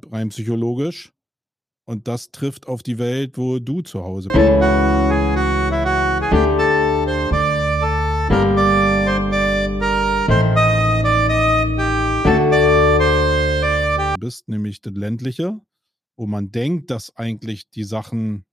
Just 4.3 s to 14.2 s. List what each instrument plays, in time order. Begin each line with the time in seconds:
4.34 upright bass C#2, nylon-string guitar C#3 E3 A3 C#4 E4, bandoneon A4
4.61 bandoneon F#4
5.10 bandoneon G#4
5.35 bandoneon F#4
5.72 bandoneon E4
5.85 bandoneon F#4
6.22 bandoneon G#4
6.31 upright bass D2, nylon-string guitar D3 A3 D4 G4, bandoneon G4
6.58 bandoneon A4
7.07 bandoneon C5
7.31 upright bass D2, bandoneon D5
7.82 bandoneon A4
8.30 upright bass G1, nylon-string guitar D3 G3 A#3 D4 G4, bandoneon A#4
8.57 bandoneon D5
9.06 bandoneon C5
9.32 bandoneon D5
9.81 bandoneon A#4
10.28 upright bass A1, nylon-string guitar D#3 A3 C4, bandoneon C5
10.56 bandoneon D#5
11.04 bandoneon D5
11.29 bandoneon D#5
11.78 bandoneon G4
12.25 upright bass D2, nylon-string guitar D3 A3 D4 F#4, bandoneon A4
12.51 bandoneon D5
13.00 bandoneon C5
13.62 bandoneon D5
13.98 bandoneon G4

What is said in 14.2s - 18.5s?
bist, nämlich das ländliche, wo man denkt, dass eigentlich die Sachen